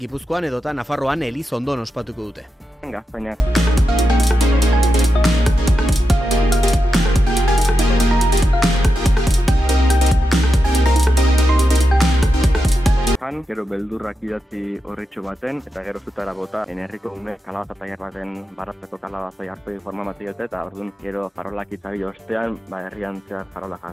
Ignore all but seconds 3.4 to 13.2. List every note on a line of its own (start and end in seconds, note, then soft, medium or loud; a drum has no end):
3.40 6.08 A#1 medium
3.40 6.06 G#3 medium
3.40 6.06 A#3 medium
3.40 6.06 C#4 medium
3.46 3.55 F4 medium
3.56 3.86 A#3 medium
3.56 3.86 C#4 medium
3.56 3.86 D#4 medium
3.56 3.60 D#4 medium
3.56 3.86 G#4 medium
3.56 3.86 D#5 medium
3.56 snare loud
3.56 closed hi-hat medium
3.67 3.76 C#5 medium
3.67 cross-stick medium
3.77 3.87 G#4 medium
3.77 kick loud
3.77 closed hi-hat medium
3.88 4.07 A#3 loud
3.88 4.07 C#4 medium
3.88 3.94 D#4 medium
3.88 4.07 D#4 medium
3.88 4.07 G#4 medium
3.88 4.07 D#5 loud
3.88 4.06 F5 medium
3.99 4.05 F4 medium
3.99 closed hi-hat medium
4.09 4.19 A#3 medium
4.09 4.18 C#4 medium
4.09 4.18 D#4 medium
4.09 4.15 G#4 loud
4.09 4.18 G#4 medium
4.09 4.18 C#5 medium
4.09 4.27 G5 medium
4.20 4.26 D#4 loud
4.20 closed hi-hat medium
4.23 closed hi-hat medium
4.27 4.39 F4 medium
4.27 cross-stick medium
4.27 closed hi-hat medium
4.41 4.60 A#3 loud
4.41 4.60 C#4 medium
4.41 4.45 D#4 medium
4.41 4.60 D#4 medium
4.41 4.60 G#4 medium
4.41 4.60 C5 loud
4.41 closed hi-hat medium
4.52 4.61 C#5 medium
4.62 4.92 A#3 medium
4.62 4.92 C#4 medium
4.62 4.91 D#4 medium
4.62 4.71 G#4 medium
4.62 4.92 G#4 medium
4.62 4.92 C5 loud
4.62 closed hi-hat medium
4.73 4.79 D#4 medium
4.73 4.90 G#5 medium
4.83 4.89 F4 medium
4.83 closed hi-hat medium
4.94 5.03 A#3 medium
4.94 5.03 C#4 medium
4.94 5.03 D#4 medium
4.94 5.00 G#4 loud
4.94 5.03 G#4 medium
4.94 5.03 C5 medium
4.94 closed hi-hat medium
4.99 closed hi-hat medium
5.04 5.11 D#4 loud
5.04 closed hi-hat medium
5.15 5.24 F4 medium
5.15 5.33 D#5 medium
5.25 5.55 A#3 medium
5.25 5.55 C#4 medium
5.25 5.29 D#4 medium
5.25 5.55 D#4 medium
5.25 5.55 G#4 medium
5.25 5.55 D#5 medium
5.25 snare loud
5.25 closed hi-hat medium
5.36 5.45 C#5 medium
5.46 5.56 G#4 medium
5.46 kick loud
5.46 cross-stick medium
5.46 closed hi-hat medium
5.57 5.76 A#3 medium
5.57 5.76 C#4 medium
5.57 5.63 D#4 medium
5.57 5.76 D#4 medium
5.57 5.76 G#4 medium
5.57 5.76 D#5 loud
5.67 5.74 F4 medium
5.67 kick loud
5.67 closed hi-hat medium
5.78 5.87 A#3 medium
5.78 5.87 C#4 medium
5.78 5.87 D#4 medium
5.78 5.87 G#4 medium
5.78 5.84 G#4 loud
5.78 5.87 C#5 medium
5.78 cross-stick medium
5.89 5.95 D#4 loud
5.89 kick medium
5.89 closed hi-hat medium
5.92 closed hi-hat medium
5.96 6.08 F4 medium
5.96 closed hi-hat medium
6.10 9.46 F1 medium
6.10 9.45 F3 medium
6.10 6.29 A#3 loud
6.10 13.15 D#4 medium
6.10 6.14 D#4 medium
6.10 6.29 F4 medium
6.10 6.29 G4 medium
6.10 9.45 G4 medium
6.10 9.45 G#4 medium
6.10 6.29 G#4 medium
6.10 9.45 A#4 medium
6.10 6.29 D#5 loud
6.10 6.45 F5 loud
6.10 kick loud
6.10 closed hi-hat medium
6.21 6.30 C5 medium
6.31 6.61 A#3 medium
6.31 6.61 F4 medium
6.31 6.40 G4 medium
6.31 6.60 G4 medium
6.31 6.61 G#4 medium
6.31 6.61 D#5 medium
6.31 closed hi-hat medium
6.42 6.48 D#4 medium
6.52 6.58 F4 medium
6.52 6.88 F5 medium
6.52 closed hi-hat medium
6.63 6.72 A#3 medium
6.63 6.72 F4 medium
6.63 6.69 G4 loud
6.63 6.72 G4 medium
6.63 6.72 G#4 medium
6.63 6.72 D#5 medium
6.63 closed hi-hat soft
6.68 closed hi-hat medium
6.73 6.80 D#4 loud
6.73 kick medium
6.73 closed hi-hat medium
6.84 6.93 F4 medium
6.94 7.24 A#3 medium
6.94 6.98 D#4 medium
6.94 7.24 F4 medium
6.94 7.24 G4 medium
6.94 7.24 G#4 medium
6.94 7.24 G5 medium
6.94 snare loud
6.94 closed hi-hat medium
7.05 7.14 C5 medium
7.05 cross-stick medium
7.16 7.25 G4 medium
7.16 kick loud
7.16 closed hi-hat medium
7.26 7.45 A#3 loud
7.26 7.32 D#4 medium
7.26 7.45 F4 medium
7.26 7.45 G4 medium
7.26 7.45 G#4 medium
7.26 7.44 G5 medium
7.26 7.45 G5 loud
7.37 7.43 F4 medium
7.37 closed hi-hat medium
7.47 7.57 A#3 medium
7.47 7.57 F4 medium
7.47 7.53 G4 loud
7.47 7.57 G4 medium
7.47 7.57 G#4 medium
7.47 7.57 F5 medium
7.47 7.65 G#5 medium
7.58 7.64 D#4 loud
7.58 closed hi-hat medium
7.61 closed hi-hat medium
7.65 cross-stick medium
7.65 closed hi-hat medium
7.69 7.78 F4 medium
7.79 7.98 A#3 medium
7.79 7.83 D#4 medium
7.79 7.98 F4 medium
7.79 7.98 G4 medium
7.79 7.98 G#4 medium
7.79 7.98 D#5 loud
7.79 closed hi-hat medium
7.90 7.99 C5 medium
8.00 8.30 A#3 medium
8.00 8.30 F4 medium
8.00 8.30 G4 medium
8.00 8.10 G4 medium
8.00 8.30 G#4 medium
8.00 8.30 D#5 medium
8.00 closed hi-hat medium
8.11 8.17 D#4 medium
8.11 8.28 A#5 medium
8.21 8.27 F4 medium
8.21 closed hi-hat medium
8.32 8.41 A#3 medium
8.32 8.41 F4 medium
8.32 8.38 G4 loud
8.32 8.41 G4 medium
8.32 8.41 G#4 medium
8.32 8.41 D#5 medium
8.32 closed hi-hat soft
8.37 closed hi-hat medium
8.42 8.49 D#4 loud
8.42 kick medium
8.42 closed hi-hat medium
8.53 8.62 F4 medium
8.53 8.70 F5 medium
8.63 8.93 A#3 medium
8.63 8.67 D#4 medium
8.63 8.93 F4 medium
8.63 8.93 G4 medium
8.63 8.93 G#4 medium
8.63 8.93 G5 medium
8.63 snare loud
8.63 closed hi-hat medium
8.74 8.83 C5 medium
8.84 8.94 G4 medium
8.84 kick loud
8.84 cross-stick medium
8.84 closed hi-hat medium
8.95 9.14 A#3 medium
8.95 9.01 D#4 medium
8.95 9.14 F4 medium
8.95 9.14 G4 medium
8.95 9.14 G#4 medium
8.95 9.14 G5 loud
9.06 9.12 F4 medium
9.06 kick loud
9.06 closed hi-hat medium
9.16 9.26 A#3 medium
9.16 9.26 F4 medium
9.16 9.22 G4 loud
9.16 9.26 G4 medium
9.16 9.26 G#4 medium
9.16 9.26 F5 medium
9.16 cross-stick medium
9.27 9.33 D#4 loud
9.27 kick medium
9.27 closed hi-hat medium
9.31 closed hi-hat medium
9.34 9.46 F4 medium
9.34 closed hi-hat medium
9.48 12.63 C2 medium
9.48 12.62 C3 medium
9.48 12.62 A#3 medium
9.48 9.67 C4 medium
9.48 9.52 D#4 medium
9.48 9.67 D#4 medium
9.48 9.67 G4 loud
9.48 9.67 A#4 medium
9.48 9.67 D#5 loud
9.48 9.83 G5 loud
9.48 kick loud
9.48 closed hi-hat medium
9.59 9.68 G5 medium
9.69 9.99 C4 medium
9.69 9.99 D#4 medium
9.69 9.99 G4 medium
9.69 9.78 A#4 medium
9.69 9.99 A#4 medium
9.69 9.99 D#5 loud
9.69 closed hi-hat medium
9.80 9.86 D#4 medium
9.90 9.97 G4 medium
9.90 10.26 G5 medium
9.90 closed hi-hat medium
10.01 10.10 C4 medium
10.01 10.07 D#4 medium
10.01 10.10 D#4 medium
10.01 10.10 G4 medium
10.01 10.10 A#4 medium
10.01 10.10 D#5 medium
10.01 closed hi-hat soft
10.06 closed hi-hat medium
10.11 10.18 D#4 loud
10.11 kick medium
10.11 closed hi-hat medium
10.22 10.31 G4 medium
10.32 10.62 C4 medium
10.32 10.36 D#4 medium
10.32 10.62 D#4 medium
10.32 10.62 G4 medium
10.32 10.62 A#4 medium
10.32 10.62 G5 medium
10.32 snare loud
10.32 closed hi-hat medium
10.43 10.52 G5 medium
10.43 cross-stick medium
10.54 10.63 A#4 medium
10.54 kick loud
10.54 closed hi-hat medium
10.64 10.83 C4 medium
10.64 10.70 D#4 medium
10.64 10.83 D#4 medium
10.64 10.83 G4 medium
10.64 10.83 A#4 medium
10.64 10.83 G5 loud
10.64 10.82 G#5 medium
10.75 10.81 G4 medium
10.75 closed hi-hat medium
10.86 10.95 C4 medium
10.86 10.95 D#4 medium
10.86 10.91 D#4 medium
10.86 10.95 G4 medium
10.86 10.95 A#4 medium
10.86 10.94 F5 medium
10.86 11.03 A#5 medium
10.96 11.02 D#4 loud
10.96 closed hi-hat soft
11.00 closed hi-hat medium
11.03 11.16 G4 medium
11.03 cross-stick medium
11.03 closed hi-hat medium
11.17 11.36 C4 loud
11.17 11.21 D#4 medium
11.17 11.36 D#4 medium
11.17 11.36 G4 medium
11.17 11.36 A#4 medium
11.17 11.36 D#5 loud
11.17 closed hi-hat medium
11.28 11.37 G5 medium
11.38 11.68 C4 medium
11.38 11.68 D#4 medium
11.38 11.68 G4 medium
11.38 11.48 A#4 medium
11.38 11.68 A#4 medium
11.38 11.68 D#5 loud
11.38 closed hi-hat medium
11.49 11.55 D#4 medium
11.49 11.66 C6 medium
11.59 11.66 G4 medium
11.59 closed hi-hat medium
11.70 11.79 C4 medium
11.70 11.76 D#4 medium
11.70 11.79 D#4 medium
11.70 11.79 G4 medium
11.70 11.79 A#4 medium
11.70 11.79 D#5 medium
11.70 closed hi-hat soft
11.75 closed hi-hat medium
11.80 11.87 D#4 loud
11.80 closed hi-hat medium
11.91 12.00 G4 medium
11.91 12.09 G5 medium
12.02 12.31 C4 medium
12.02 12.05 D#4 medium
12.02 12.31 D#4 medium
12.02 12.31 G4 medium
12.02 12.31 A#4 medium
12.02 12.31 G5 medium
12.02 snare loud
12.02 closed hi-hat medium
12.12 12.21 G5 medium
12.23 12.32 A#4 medium
12.23 kick loud
12.23 cross-stick medium
12.23 closed hi-hat medium
12.34 12.52 C4 medium
12.34 12.39 D#4 medium
12.34 12.52 D#4 medium
12.34 12.52 G4 medium
12.34 12.52 A#4 medium
12.34 12.52 G5 loud
12.44 12.50 G4 medium
12.44 kick loud
12.44 closed hi-hat medium
12.55 12.64 C4 medium
12.55 12.60 D#4 medium
12.55 12.64 D#4 medium
12.55 12.64 G4 medium
12.55 12.64 A#4 medium
12.55 12.64 F5 medium
12.55 cross-stick medium
12.65 13.15 F1 medium
12.65 13.15 F3 medium
12.65 12.71 D#4 loud
12.65 13.15 F4 medium
12.65 13.15 G#4 medium
12.65 13.15 A#4 medium
12.65 kick medium
12.65 closed hi-hat soft
12.68 closed hi-hat medium
12.72 closed hi-hat medium
12.76 12.85 F4 medium
12.86 13.05 A#3 loud
12.86 12.90 D#4 medium
12.86 13.05 F4 medium
12.86 13.05 G4 medium
12.86 13.05 G#4 medium
12.86 13.05 D#5 loud
12.86 13.15 G#5 loud
12.86 kick loud
12.86 closed hi-hat medium
12.97 13.06 C5 medium
13.07 13.15 A#3 medium
13.07 13.15 F4 medium
13.07 13.15 G4 medium
13.07 13.15 G#4 medium
13.07 13.15 D#5 medium
13.07 closed hi-hat medium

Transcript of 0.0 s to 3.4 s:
gipuzkoan edota Nafarroan elizondon ospatuko dute gaztaina